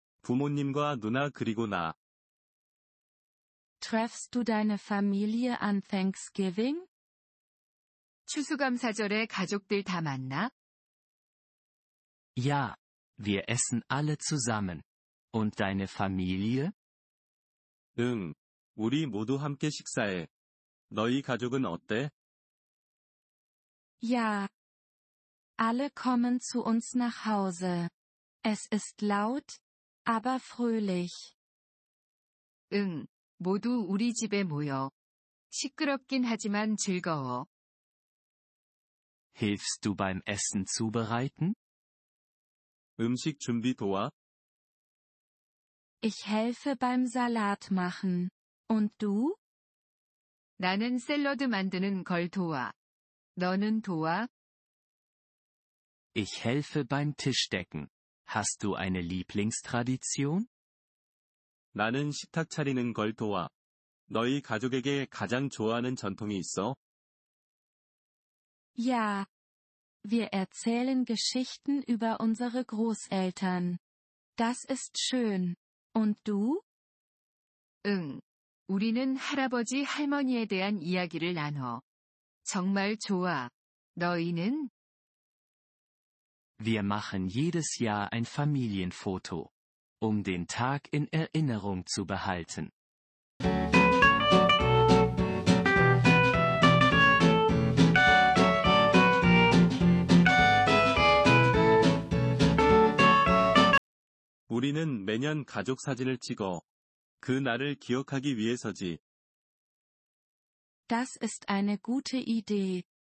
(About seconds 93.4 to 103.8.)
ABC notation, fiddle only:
X:1
M:4/4
L:1/8
Q:"Swing" 1/4=208
K:D
V:1 name="Fiddle"
z8 | z8 | z8 | z6 z d- |
d2 c2 A2 F2 | G2 z4 z d- | d2 B2 ^G2 E2 | E2 z4 z D- |
D z A2 c2 A A |]